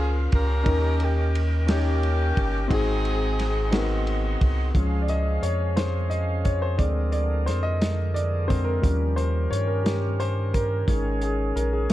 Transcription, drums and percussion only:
0, 0, Header, 1, 2, 480
1, 0, Start_track
1, 0, Key_signature, -5, "major"
1, 0, Tempo, 681044
1, 466, Time_signature, 6, 3, 24, 8
1, 8403, End_track
2, 0, Start_track
2, 0, Title_t, "Drums"
2, 226, Note_on_c, 9, 51, 58
2, 231, Note_on_c, 9, 36, 82
2, 297, Note_off_c, 9, 51, 0
2, 302, Note_off_c, 9, 36, 0
2, 464, Note_on_c, 9, 51, 65
2, 465, Note_on_c, 9, 36, 107
2, 535, Note_off_c, 9, 51, 0
2, 536, Note_off_c, 9, 36, 0
2, 703, Note_on_c, 9, 51, 43
2, 774, Note_off_c, 9, 51, 0
2, 954, Note_on_c, 9, 51, 61
2, 1024, Note_off_c, 9, 51, 0
2, 1187, Note_on_c, 9, 51, 74
2, 1190, Note_on_c, 9, 38, 116
2, 1257, Note_off_c, 9, 51, 0
2, 1260, Note_off_c, 9, 38, 0
2, 1432, Note_on_c, 9, 51, 39
2, 1502, Note_off_c, 9, 51, 0
2, 1671, Note_on_c, 9, 51, 56
2, 1672, Note_on_c, 9, 36, 93
2, 1742, Note_off_c, 9, 51, 0
2, 1743, Note_off_c, 9, 36, 0
2, 1907, Note_on_c, 9, 36, 104
2, 1909, Note_on_c, 9, 51, 70
2, 1978, Note_off_c, 9, 36, 0
2, 1979, Note_off_c, 9, 51, 0
2, 2149, Note_on_c, 9, 51, 39
2, 2220, Note_off_c, 9, 51, 0
2, 2392, Note_on_c, 9, 51, 58
2, 2397, Note_on_c, 9, 38, 33
2, 2463, Note_off_c, 9, 51, 0
2, 2467, Note_off_c, 9, 38, 0
2, 2625, Note_on_c, 9, 51, 75
2, 2628, Note_on_c, 9, 38, 119
2, 2695, Note_off_c, 9, 51, 0
2, 2698, Note_off_c, 9, 38, 0
2, 2868, Note_on_c, 9, 51, 41
2, 2939, Note_off_c, 9, 51, 0
2, 3110, Note_on_c, 9, 51, 61
2, 3111, Note_on_c, 9, 36, 86
2, 3180, Note_off_c, 9, 51, 0
2, 3181, Note_off_c, 9, 36, 0
2, 3346, Note_on_c, 9, 36, 93
2, 3349, Note_on_c, 9, 42, 65
2, 3417, Note_off_c, 9, 36, 0
2, 3419, Note_off_c, 9, 42, 0
2, 3583, Note_on_c, 9, 42, 43
2, 3654, Note_off_c, 9, 42, 0
2, 3828, Note_on_c, 9, 42, 61
2, 3898, Note_off_c, 9, 42, 0
2, 4066, Note_on_c, 9, 42, 79
2, 4069, Note_on_c, 9, 38, 98
2, 4137, Note_off_c, 9, 42, 0
2, 4139, Note_off_c, 9, 38, 0
2, 4305, Note_on_c, 9, 42, 40
2, 4376, Note_off_c, 9, 42, 0
2, 4546, Note_on_c, 9, 42, 61
2, 4549, Note_on_c, 9, 36, 76
2, 4616, Note_off_c, 9, 42, 0
2, 4619, Note_off_c, 9, 36, 0
2, 4784, Note_on_c, 9, 36, 86
2, 4785, Note_on_c, 9, 42, 71
2, 4855, Note_off_c, 9, 36, 0
2, 4855, Note_off_c, 9, 42, 0
2, 5021, Note_on_c, 9, 42, 42
2, 5091, Note_off_c, 9, 42, 0
2, 5269, Note_on_c, 9, 42, 59
2, 5273, Note_on_c, 9, 38, 31
2, 5339, Note_off_c, 9, 42, 0
2, 5344, Note_off_c, 9, 38, 0
2, 5509, Note_on_c, 9, 42, 77
2, 5511, Note_on_c, 9, 38, 101
2, 5579, Note_off_c, 9, 42, 0
2, 5582, Note_off_c, 9, 38, 0
2, 5753, Note_on_c, 9, 42, 41
2, 5823, Note_off_c, 9, 42, 0
2, 5992, Note_on_c, 9, 36, 73
2, 5992, Note_on_c, 9, 42, 65
2, 6063, Note_off_c, 9, 36, 0
2, 6063, Note_off_c, 9, 42, 0
2, 6227, Note_on_c, 9, 36, 90
2, 6229, Note_on_c, 9, 42, 72
2, 6297, Note_off_c, 9, 36, 0
2, 6300, Note_off_c, 9, 42, 0
2, 6467, Note_on_c, 9, 42, 42
2, 6537, Note_off_c, 9, 42, 0
2, 6715, Note_on_c, 9, 42, 62
2, 6786, Note_off_c, 9, 42, 0
2, 6949, Note_on_c, 9, 42, 77
2, 6952, Note_on_c, 9, 38, 107
2, 7019, Note_off_c, 9, 42, 0
2, 7022, Note_off_c, 9, 38, 0
2, 7189, Note_on_c, 9, 42, 42
2, 7260, Note_off_c, 9, 42, 0
2, 7430, Note_on_c, 9, 42, 66
2, 7431, Note_on_c, 9, 36, 79
2, 7501, Note_off_c, 9, 42, 0
2, 7502, Note_off_c, 9, 36, 0
2, 7667, Note_on_c, 9, 36, 86
2, 7669, Note_on_c, 9, 42, 73
2, 7737, Note_off_c, 9, 36, 0
2, 7739, Note_off_c, 9, 42, 0
2, 7904, Note_on_c, 9, 42, 45
2, 7975, Note_off_c, 9, 42, 0
2, 8153, Note_on_c, 9, 42, 66
2, 8224, Note_off_c, 9, 42, 0
2, 8403, End_track
0, 0, End_of_file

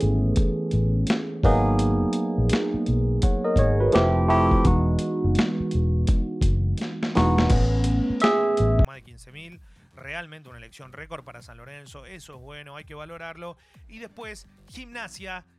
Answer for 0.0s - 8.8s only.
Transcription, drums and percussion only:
0, 0, Header, 1, 2, 480
1, 0, Start_track
1, 0, Tempo, 714286
1, 1203, Time_signature, 4, 2, 24, 8
1, 5945, End_track
2, 0, Start_track
2, 0, Title_t, "Drums"
2, 4, Note_on_c, 9, 42, 57
2, 71, Note_off_c, 9, 42, 0
2, 241, Note_on_c, 9, 42, 81
2, 250, Note_on_c, 9, 36, 93
2, 308, Note_off_c, 9, 42, 0
2, 317, Note_off_c, 9, 36, 0
2, 479, Note_on_c, 9, 42, 58
2, 546, Note_off_c, 9, 42, 0
2, 717, Note_on_c, 9, 42, 79
2, 739, Note_on_c, 9, 38, 105
2, 785, Note_off_c, 9, 42, 0
2, 806, Note_off_c, 9, 38, 0
2, 964, Note_on_c, 9, 36, 97
2, 970, Note_on_c, 9, 46, 44
2, 1031, Note_off_c, 9, 36, 0
2, 1037, Note_off_c, 9, 46, 0
2, 1203, Note_on_c, 9, 42, 79
2, 1270, Note_off_c, 9, 42, 0
2, 1430, Note_on_c, 9, 42, 81
2, 1497, Note_off_c, 9, 42, 0
2, 1676, Note_on_c, 9, 42, 68
2, 1701, Note_on_c, 9, 38, 104
2, 1744, Note_off_c, 9, 42, 0
2, 1768, Note_off_c, 9, 38, 0
2, 1924, Note_on_c, 9, 42, 58
2, 1992, Note_off_c, 9, 42, 0
2, 2163, Note_on_c, 9, 42, 88
2, 2171, Note_on_c, 9, 36, 87
2, 2231, Note_off_c, 9, 42, 0
2, 2239, Note_off_c, 9, 36, 0
2, 2392, Note_on_c, 9, 36, 81
2, 2399, Note_on_c, 9, 42, 64
2, 2459, Note_off_c, 9, 36, 0
2, 2466, Note_off_c, 9, 42, 0
2, 2637, Note_on_c, 9, 42, 70
2, 2658, Note_on_c, 9, 38, 105
2, 2704, Note_off_c, 9, 42, 0
2, 2725, Note_off_c, 9, 38, 0
2, 2890, Note_on_c, 9, 46, 47
2, 2957, Note_off_c, 9, 46, 0
2, 3033, Note_on_c, 9, 36, 75
2, 3100, Note_off_c, 9, 36, 0
2, 3123, Note_on_c, 9, 42, 80
2, 3125, Note_on_c, 9, 36, 114
2, 3190, Note_off_c, 9, 42, 0
2, 3193, Note_off_c, 9, 36, 0
2, 3351, Note_on_c, 9, 42, 80
2, 3419, Note_off_c, 9, 42, 0
2, 3596, Note_on_c, 9, 42, 67
2, 3620, Note_on_c, 9, 38, 108
2, 3663, Note_off_c, 9, 42, 0
2, 3688, Note_off_c, 9, 38, 0
2, 3839, Note_on_c, 9, 42, 48
2, 3906, Note_off_c, 9, 42, 0
2, 4081, Note_on_c, 9, 42, 80
2, 4090, Note_on_c, 9, 36, 96
2, 4148, Note_off_c, 9, 42, 0
2, 4157, Note_off_c, 9, 36, 0
2, 4310, Note_on_c, 9, 36, 86
2, 4317, Note_on_c, 9, 42, 63
2, 4378, Note_off_c, 9, 36, 0
2, 4384, Note_off_c, 9, 42, 0
2, 4553, Note_on_c, 9, 42, 68
2, 4579, Note_on_c, 9, 38, 52
2, 4620, Note_off_c, 9, 42, 0
2, 4646, Note_off_c, 9, 38, 0
2, 4722, Note_on_c, 9, 38, 58
2, 4789, Note_off_c, 9, 38, 0
2, 4806, Note_on_c, 9, 46, 48
2, 4819, Note_on_c, 9, 38, 89
2, 4873, Note_off_c, 9, 46, 0
2, 4886, Note_off_c, 9, 38, 0
2, 4962, Note_on_c, 9, 38, 83
2, 5029, Note_off_c, 9, 38, 0
2, 5037, Note_on_c, 9, 42, 76
2, 5039, Note_on_c, 9, 49, 106
2, 5043, Note_on_c, 9, 36, 110
2, 5105, Note_off_c, 9, 42, 0
2, 5106, Note_off_c, 9, 49, 0
2, 5110, Note_off_c, 9, 36, 0
2, 5268, Note_on_c, 9, 42, 80
2, 5335, Note_off_c, 9, 42, 0
2, 5512, Note_on_c, 9, 42, 70
2, 5537, Note_on_c, 9, 38, 117
2, 5580, Note_off_c, 9, 42, 0
2, 5604, Note_off_c, 9, 38, 0
2, 5761, Note_on_c, 9, 42, 60
2, 5828, Note_off_c, 9, 42, 0
2, 5908, Note_on_c, 9, 36, 98
2, 5945, Note_off_c, 9, 36, 0
2, 5945, End_track
0, 0, End_of_file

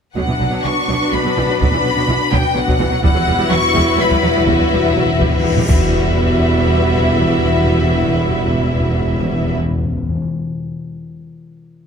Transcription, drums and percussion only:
0, 0, Header, 1, 2, 480
1, 0, Start_track
1, 0, Key_signature, 1, "minor"
1, 0, Tempo, 480384
1, 169, Time_signature, 3, 2, 24, 8
1, 11852, End_track
2, 0, Start_track
2, 0, Title_t, "Taiko and cinematic ensemble drums"
2, 171, Note_on_c, 9, 41, 46
2, 271, Note_off_c, 9, 41, 0
2, 901, Note_on_c, 9, 41, 30
2, 1001, Note_off_c, 9, 41, 0
2, 1613, Note_on_c, 9, 41, 78
2, 1713, Note_off_c, 9, 41, 0
2, 2329, Note_on_c, 9, 41, 66
2, 2429, Note_off_c, 9, 41, 0
2, 2684, Note_on_c, 9, 41, 63
2, 2784, Note_off_c, 9, 41, 0
2, 3044, Note_on_c, 9, 41, 80
2, 3144, Note_off_c, 9, 41, 0
2, 3754, Note_on_c, 9, 41, 69
2, 3854, Note_off_c, 9, 41, 0
2, 4108, Note_on_c, 9, 41, 66
2, 4208, Note_off_c, 9, 41, 0
2, 4468, Note_on_c, 9, 41, 85
2, 4567, Note_off_c, 9, 41, 0
2, 5206, Note_on_c, 9, 41, 67
2, 5306, Note_off_c, 9, 41, 0
2, 5569, Note_on_c, 9, 45, 74
2, 5668, Note_off_c, 9, 45, 0
2, 5691, Note_on_c, 9, 41, 81
2, 5791, Note_off_c, 9, 41, 0
2, 11852, End_track
0, 0, End_of_file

